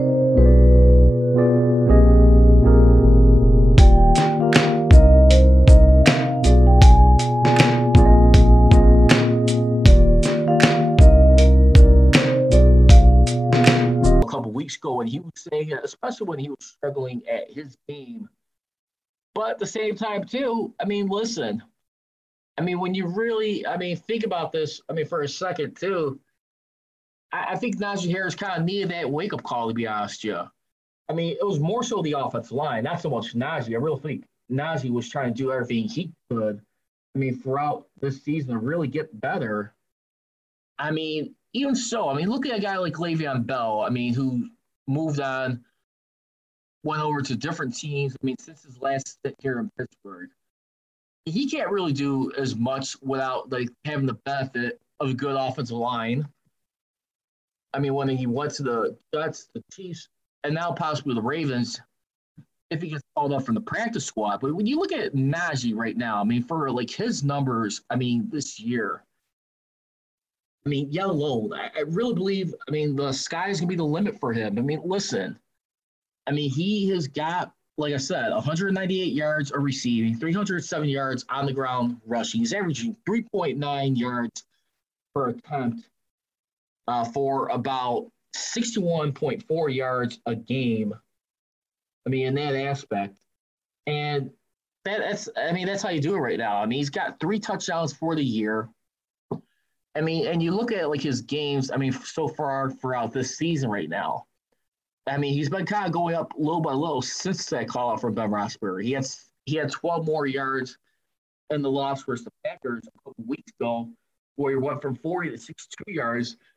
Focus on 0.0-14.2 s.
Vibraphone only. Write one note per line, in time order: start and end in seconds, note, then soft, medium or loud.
0.00 0.38 C5 medium
0.38 1.47 B4 medium
3.79 4.36 G5 medium
4.40 4.94 F5 medium
4.92 5.31 D#5 medium
5.30 5.69 C5 medium
5.68 6.01 D#5 medium
6.01 6.06 E5 medium
6.06 6.63 F5 medium
6.67 6.82 G5 loud
6.81 9.05 G#5 medium
9.86 10.49 D5 medium
10.48 11.01 F5 loud
10.99 11.38 D#5 medium
11.38 12.16 A#4 loud
12.14 12.53 C5 medium
12.52 12.91 D5 loud
12.90 14.22 F5 medium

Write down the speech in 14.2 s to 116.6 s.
a couple weeks ago when he was saying especially when he was struggling at his game. But at the same time, too, I mean, listen, I mean, when you really, I mean, think about this, I mean, for a second, too, I, I think Najee Harris kind of needed that wake up call, to be honest, with you. I mean, it was more so the offensive line, not so much Najee. I really think Najee was trying to do everything he could. I mean, throughout this season to really get better. I mean, even so, I mean, look at a guy like Le'Veon Bell. I mean, who moved on, went over to different teams. I mean, since his last stint here in Pittsburgh, he can't really do as much without like having the benefit of a good offensive line. I mean, when he went to the Jets, the Chiefs, and now possibly the Ravens, if he gets called up from the practice squad. But when you look at Najee right now, I mean, for like his numbers, I mean, this year, I mean, yeah, alone, I, I really believe, I mean, the sky is going to be the limit for him. I mean, listen, I mean, he has got, like I said, 198 yards of receiving, 307 yards on the ground rushing. He's averaging 3.9 yards per attempt uh, for about 61.4 yards a game I mean, in that aspect. And that, that's, I mean, that's how you do it right now. I mean, he's got three touchdowns for the year. I mean, and you look at like his games, I mean, so far throughout this season right now. I mean, he's been kind of going up little by little since that call out from Ben Roethlisberger. He has he had 12 more yards in the loss versus the Packers a couple weeks ago, where he went from 40 to 62 yards.